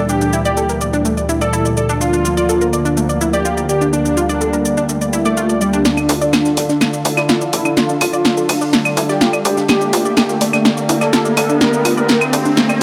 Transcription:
Already playing: D2 A#2 E3 G3
0.09 D4 G4, shaker
0.21 D4, shaker
0.33 E4, shaker
0.45 G4 D5, shaker
0.57 A4, shaker
0.69 A#4, shaker
0.81 D5, shaker
0.93 D4, shaker
1.05 A3, shaker
1.17 D5, shaker
1.29 E4, shaker
1.41 A4 D5, shaker
1.53 E4, shaker
1.65 D5, shaker
1.77 A4 D5, shaker
1.89 D4, shaker
2.01 D3 F3 A#3 D4 F4, shaker
2.13 D4, shaker
2.25 F4, shaker
2.37 F4 D5, shaker
2.49 A4, shaker
2.61 A#4, shaker
2.73 D5, shaker
2.85 D4, shaker
2.97 A3, shaker
3.09 D5, shaker
3.21 E4, shaker
3.33 G4 D5, shaker
3.45 F4, shaker
3.57 D5, shaker
3.69 G4 D5, shaker
3.81 D4, shaker
3.93 G3 D4, shaker
4.05 D4, shaker
4.17 F4, shaker
4.29 D4 D5, shaker
4.41 A4, shaker
4.53 A#4, shaker
4.65 D5, shaker
4.77 D4, shaker
4.89 A3, shaker
5.01 D5, shaker
5.13 E4, shaker
5.25 A3 D5, shaker
5.37 F4, shaker
5.49 D5, shaker
5.61 G3 D5, shaker
5.73 D4, shaker
5.85 D3 D4 F4 A4, snare, ride, riser, shaker
5.97 D4, ride, claves, shaker
6.09 D2 F4, snare, open hi-hat, ride, shaker
6.21 D4 D5, shaker
6.33 A4, snare, ride, claves, shaker
6.45 A4, snare, shaker
6.57 D1 D5, snare, open hi-hat, ride, shaker
6.69 D4, snare, shaker
6.81 A3, snare, ride, claves, shaker
6.93 D5, ride, shaker
7.05 D2 E4, open hi-hat, ride, shaker
7.17 E4 D5, snare, claves, shaker
7.29 F4, snare, ride, shaker
7.41 D5, ride, shaker
7.53 A1 E4 D5, open hi-hat, ride, shaker
7.65 D4, claves, shaker
7.77 D4 F4, snare, ride, shaker
7.89 D4, shaker
8.01 D1 F4, snare, open hi-hat, ride, claves, shaker
8.13 F4 D5, shaker
8.25 A4, snare, ride, shaker
8.37 A4, shaker
8.49 D2 D5, open hi-hat, claves, shaker
8.61 D4, shaker
8.73 A3, snare, ride, shaker
8.85 D5, claves, shaker
8.96 D2 E4, snare, open hi-hat, ride, shaker
9.09 G4 D5, snare, shaker
9.21 F4, snare, ride, shaker
9.33 D5, claves, shaker
9.45 D2 G4 D5, open hi-hat, ride, shaker
9.57 D4, snare, shaker
9.68 A3 A#3 D4 G4, snare, ride, claves, shaker
9.81 D4, ride, shaker
9.93 D2 F4, snare, open hi-hat, ride, shaker
10.05 G4 D5, shaker
10.17 A4, snare, ride, claves, shaker
10.29 A#4, snare, shaker
10.41 D1 D5, snare, open hi-hat, ride, shaker
10.53 D4, snare, claves, shaker
10.65 A3, snare, ride, shaker
10.77 D5, ride, shaker
10.89 D2 E4, open hi-hat, ride, shaker
11.01 A4 D5, snare, claves, shaker
11.13 F4, snare, ride, shaker
11.25 D5, ride, shaker
11.37 A1 A4 D5, snare, open hi-hat, ride, claves, shaker
11.49 D4, shaker
11.61 D4 A#4, snare, ride, shaker
11.73 D4, shaker
11.85 D1 F4, snare, open hi-hat, ride, claves, shaker
11.97 A#4 D5, shaker
12.08 A4, snare, ride, shaker
12.21 A#4, claves, shaker
12.33 D2 D5, open hi-hat, shaker
12.45 D4, shaker
12.57 A3, snare, ride, shaker
12.69 D5, claves, shaker

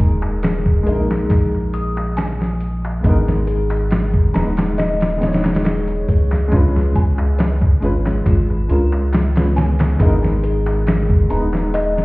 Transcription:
Already playing: D#1 G#3 A#3 D#4 A#4 G#5
0.00 kick, closed hi-hat
0.22 darbuka tek
0.43 G#4, snare, closed hi-hat, darbuka tek
0.66 kick, darbuka tek
0.83 G#3 A#3 G#4, closed hi-hat
0.88 A#1 D#4
0.92 A#4
1.11 snare, darbuka tek
1.30 A#1, kick, closed hi-hat, darbuka tek
1.54 darbuka tek
1.73 D#6, closed hi-hat
1.97 darbuka tek
2.17 G#5, snare, closed hi-hat, darbuka tek
2.40 snare, darbuka tek
2.60 closed hi-hat
2.85 darbuka tek
3.00 G#3 B3 G#4, kick, closed hi-hat
3.04 G#1 D#4, darbuka tek
3.09 A#4
3.27 snare, darbuka tek
3.47 G#4, closed hi-hat
3.70 closed hi-hat, darbuka tek
3.91 snare, closed hi-hat, darbuka tek
4.14 kick, darbuka tek
4.33 D#1 G#3 B3 D#4 A#5, snare, closed hi-hat
4.37 B4
4.57 snare, closed hi-hat, darbuka tek
4.78 D#5, snare, closed hi-hat, darbuka tek
5.01 snare, closed hi-hat, darbuka tek
5.18 G#3 B3, closed hi-hat
5.23 D#4 C#5, snare
5.33 snare, closed hi-hat
5.44 snare, closed hi-hat, darbuka tek
5.55 snare, closed hi-hat
5.65 G#4, snare, closed hi-hat, darbuka tek
5.88 closed hi-hat, darbuka tek
6.08 C#2 G#4, kick, closed hi-hat
6.31 snare, darbuka tek
6.48 G#3 C#4, closed hi-hat
6.52 F4, kick, darbuka tek
6.56 B4
6.76 snare, darbuka tek
6.95 G#5, kick, closed hi-hat
7.18 darbuka tek
7.39 C#5, snare, closed hi-hat, darbuka tek
7.62 kick, darbuka tek
7.80 G#1 G#3 C#4 F4, closed hi-hat
7.84 B4
8.05 snare, darbuka tek
8.26 G#1 F4, kick, closed hi-hat, darbuka tek
8.50 darbuka tek
8.68 C#2 G#3 C#4 F4, closed hi-hat
8.72 A#4
8.92 darbuka tek
9.13 snare, closed hi-hat, darbuka tek
9.35 G#3 C#4 F4, snare, closed hi-hat, darbuka tek
9.39 B4
9.56 G#5, snare, closed hi-hat
9.79 snare, closed hi-hat, darbuka tek
9.97 G#1 G#3 B3 G#4, kick, closed hi-hat, darbuka tek
10.02 D#4 A#4
10.23 snare, darbuka tek
10.43 G#4, closed hi-hat
10.66 closed hi-hat, darbuka tek
10.87 snare, closed hi-hat, darbuka tek
11.10 kick, darbuka tek
11.29 D#1 G#3 B3 D#4 A#5, closed hi-hat
11.33 B4
11.53 snare, darbuka tek
11.74 D#5, closed hi-hat, darbuka tek
11.97 snare, darbuka tek

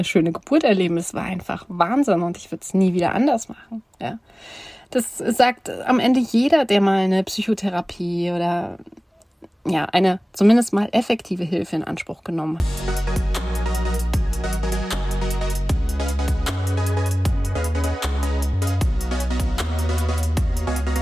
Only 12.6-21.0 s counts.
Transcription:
Already playing: F#1 F#3 F#4 A#4 D#5 G#5
12.77 closed hi-hat
12.88 F#3 F#4 A#4 D#5 F#5
12.97 closed hi-hat
13.07 F#3 F#4 A#4 D#5 G#5
13.16 kick, closed hi-hat
13.36 A#1, clap, closed hi-hat
13.55 closed hi-hat
13.66 F#3 F#4 A#4 D#5 A#5
13.75 closed hi-hat
13.85 F#3 F#4 A#4 D#5 A#5
13.94 closed hi-hat
13.99 closed hi-hat
14.13 F#3 F#4 A#4 D#5 G#5, kick, closed hi-hat
14.33 closed hi-hat
14.44 G#1 F#3 F#4 A#4 D#5 F#5
14.53 closed hi-hat
14.63 F#3 F#4 A#4 D#5 G#5
14.72 F#3 F#4 A#4 D#5 G#5, closed hi-hat
14.91 F#1, clap, closed hi-hat
15.11 closed hi-hat
15.21 F#3 F#4 A#4 D#5 A#5
15.31 closed hi-hat
15.41 F#3 F#4 A#4 D#5 A#5
15.50 closed hi-hat
15.55 closed hi-hat
15.69 C#2 C#4 G#4 B4 D#5 F#5, kick, closed hi-hat
15.89 closed hi-hat
16.00 C#4 G#4 B4 D#5 F5
16.08 closed hi-hat
16.19 C#4 G#4 B4 D#5 F#5
16.28 C#4 G#4 B4 D#5 F#5, kick, closed hi-hat
16.47 F#2, clap, closed hi-hat
16.67 closed hi-hat
16.77 C#4 G#4 B4 D#5 G#5
16.86 closed hi-hat
16.97 C#4 G#4 B4 D#5 G#5
17.06 closed hi-hat
17.11 closed hi-hat
17.25 C#4 G#4 B4 D#5 F#5, kick, closed hi-hat
17.45 closed hi-hat
17.55 D#2 C#4 G#4 B4 D#5 F5
17.64 closed hi-hat
17.75 C#4 G#4 B4 D#5 F#5
17.84 C#4 G#4 B4 D#5 F#5, closed hi-hat
18.03 C#2, clap, closed hi-hat
18.23 C#4 G#4 B4 D#5 A#5, closed hi-hat
18.42 closed hi-hat
18.53 F#2
18.62 C#4 G#4 B4 D#5 F5, closed hi-hat
18.67 closed hi-hat
18.81 B1 B3 F#4 C#5 D#5 F5 A#5, kick, closed hi-hat
19.01 closed hi-hat
19.11 B3 F#4 C#5 D#5 F5 G#5
19.20 closed hi-hat
19.30 B3 F#4 C#5 D#5 F5 A#5
19.40 B3 F#4 C#5 D#5 F5 A#5, kick, closed hi-hat
19.59 D#2, clap, closed hi-hat
19.79 closed hi-hat
19.89 B3 F#4 C#5 D#5 F5 B5
19.98 closed hi-hat
20.09 B3 F#4 C#5 D#5 F5 B5
20.18 closed hi-hat
20.23 closed hi-hat
20.37 B3 F#4 C#5 D#5 F5 A#5, kick, closed hi-hat
20.57 closed hi-hat
20.67 C#2 B3 F#4 C#5 D#5 F5 G#5
20.76 closed hi-hat
20.86 B3 F#4 C#5 D#5 F5 A#5
20.96 B3 F#4 C#5 D#5 F5 A#5, closed hi-hat

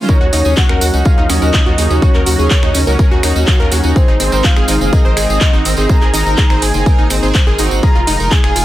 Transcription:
0.08 C#3 F#3 A#3 C#4 D#4 F#4 A#4 C#5, kick, tambourine
0.21 D#2 F#4
0.33 D#2 C#4 D#4 F#4, open hi-hat, tambourine
0.45 D#2 C#4 D#4 G#4, tambourine
0.57 F#4 F#5, kick, clap, tambourine
0.69 D#2 C#4 D#4 F#4 A#4, finger snap
0.81 D#2 F#4, open hi-hat, tambourine
0.93 C#2 C#4 D#4 F#4, tambourine
1.05 C#4 D#4 G#4 F5, kick, tambourine
1.18 D#2 D#4
1.29 D#2 C#4 D#4 F#4 D#5, finger snap, open hi-hat, tambourine
1.42 D#2 C#4 D#4 F#4 A#4, tambourine
1.54 C#4 D#4 A#4, kick, clap, tambourine
1.66 D#2 F#4
1.78 D#2 C#4 D#4 G#4, open hi-hat, tambourine
1.90 D#2 C#4 D#4 F#4, tambourine
2.02 C#4 D#4 F#4 C#5, kick, tambourine
2.14 D#2 A#4, clap
2.26 D#2 C#4 D#4 F#4, open hi-hat, tambourine
2.39 D#2 C#4 D#4 G#4, tambourine
2.50 kick, clap, tambourine
2.63 D#2 C#4 D#4 F#4, finger snap
2.74 D#2 C#4, open hi-hat, tambourine
2.87 C#2 C#4 D#4 F#4 A#4, tambourine
2.99 C#4 G#4 A#4, kick, tambourine
3.11 D#2 F#4
3.23 D#2 C#4 D#4 F#4, finger snap, open hi-hat, tambourine
3.36 D#2 C#4 D#4 F#4, tambourine
3.47 C#4 D#4 F4 F#4, kick, clap, tambourine
3.60 D#2 A#4
3.72 D#2 C#4 D#4 F#4 G#4, open hi-hat, tambourine
3.83 D#2 C#4 D#4 F#4, tambourine
3.96 D#3 G#3 C4 D#4 G#4 C5, kick, tambourine
4.08 G#1 D#4
4.20 G#1 C4 D#4 G#4, open hi-hat, tambourine
4.32 G#1 C4 D#4 A#4 C5, tambourine
4.44 C5 F5, kick, clap, tambourine
4.56 G#1 C4 D#4 G#4, finger snap
4.68 G#1 D#4, open hi-hat, tambourine
4.81 F#1 C4 D#4 G#4, tambourine
4.93 C4 D#4 G#4 A#4 D#5, kick, tambourine
5.05 G#1 C5
5.17 G#1 C4 D#4 G#4, finger snap, open hi-hat, tambourine
5.29 G#1 C4 D#4 G#4, tambourine
5.41 C4 D#4 F#4, kick, clap, tambourine
5.53 G#1 D#4
5.65 G#1 C4 D#4 A#4, open hi-hat, tambourine
5.77 G#1 C4 D#4 G#4 C5, tambourine
5.89 A#3 C4 D#4 G#4 C5 A#5, kick, tambourine
6.01 G#1 G#4, clap
6.13 G#1 C4 D#4 G#4, open hi-hat, tambourine
6.26 G#1 C4 D#4 A#4, tambourine
6.38 G#4, kick, clap, tambourine
6.50 G#1 C4 D#4 G#4 C5, finger snap
6.62 G#1 G#4 G#5, open hi-hat, tambourine
6.74 F#1 C4 D#4 G#4, tambourine
6.86 C4 D#4 A#4, kick, tambourine
6.98 G#1 D#4
7.10 G#1 C4 D#4 G#4, finger snap, open hi-hat, tambourine
7.23 G#1 C4 D#4 G#4 C5, tambourine
7.35 C5, kick, clap, tambourine
7.47 G#1 C4 D#4 G#4 A#4
7.58 G#1 C4 D#4 F#4, open hi-hat, tambourine
7.71 G#1, tambourine
7.83 F3 G#3 D#4 F4 G#4 A#5, kick, tambourine
7.95 F1 F4
8.07 F1 D#4 F4 G#4, open hi-hat, tambourine
8.20 F1 D#4 F4 A#4, tambourine
8.31 G#4 G#5, kick, clap, tambourine
8.44 F1 D#4 F4 G#4, finger snap
8.56 F1 F4, open hi-hat, tambourine

